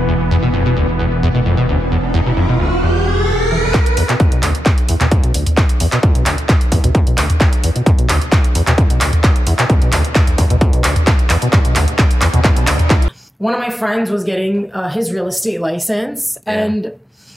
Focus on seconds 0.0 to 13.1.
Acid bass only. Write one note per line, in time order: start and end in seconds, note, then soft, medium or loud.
0.08 0.14 E2 medium
0.30 0.37 E2 loud
0.43 0.49 B2 medium
0.54 0.64 F2 medium
0.66 0.75 B2 medium
0.77 0.86 D2 medium
0.99 1.06 E2 medium
1.22 1.29 E2 loud
1.34 1.40 B2 medium
1.45 1.55 F2 medium
1.57 1.66 B2 medium
1.68 1.78 D2 medium
1.91 1.98 E2 medium
2.14 2.20 E2 loud
2.26 2.32 B2 medium
2.37 2.47 F2 medium
2.49 2.58 B2 medium
2.60 2.70 D2 medium
2.82 3.07 E2 medium
3.05 3.19 F2 medium
3.17 3.30 E2 medium
3.28 3.32 A2 loud
3.51 3.58 E3 medium
3.63 3.69 E1 medium
3.74 3.81 E2 medium
3.97 4.04 E2 loud
4.09 4.15 B2 medium
4.20 4.30 F2 medium
4.32 4.41 B2 medium
4.43 4.53 D2 medium
4.66 4.72 E2 medium
4.89 4.95 E2 loud
5.00 5.07 B2 medium
5.11 5.21 F2 medium
5.23 5.32 B2 medium
5.34 5.44 D2 medium
5.57 5.64 E2 medium
5.80 5.87 E2 loud
5.92 5.98 B2 medium
6.03 6.13 F2 medium
6.15 6.24 B2 medium
6.26 6.36 D2 medium
6.49 6.56 E2 medium
6.72 6.78 E2 loud
6.84 6.90 B2 medium
6.95 7.05 F2 medium
7.07 7.16 B2 medium
7.18 7.28 D2 medium
7.40 7.47 E2 medium
7.63 7.70 E2 loud
7.75 7.81 B2 medium
7.86 7.96 F2 medium
7.98 8.07 B2 medium
8.09 8.19 D2 medium
8.32 8.39 E2 medium
8.55 8.62 E2 loud
8.67 8.73 B2 medium
8.78 8.88 F2 medium
8.90 8.99 B2 medium
9.01 9.11 D2 medium
9.24 9.30 E2 medium
9.47 9.53 E2 loud
9.59 9.65 B2 medium
9.70 9.79 F2 medium
9.82 9.91 B2 medium
9.93 10.02 D2 medium
10.15 10.22 E2 medium
10.38 10.45 E2 loud
10.50 10.56 B2 medium
10.61 10.71 F2 medium
10.73 10.82 B2 medium
10.84 10.94 D2 medium
11.07 11.14 E2 medium
11.30 11.37 E2 loud
11.42 11.48 B2 medium
11.53 11.59 G2 loud
11.65 11.74 B2 medium
11.76 11.86 D2 medium
11.99 12.05 E2 medium
12.21 12.28 E2 loud
12.34 12.39 B2 medium
12.44 12.51 G2 loud
12.56 12.65 B2 medium
12.67 12.77 D2 medium
12.90 12.97 E2 medium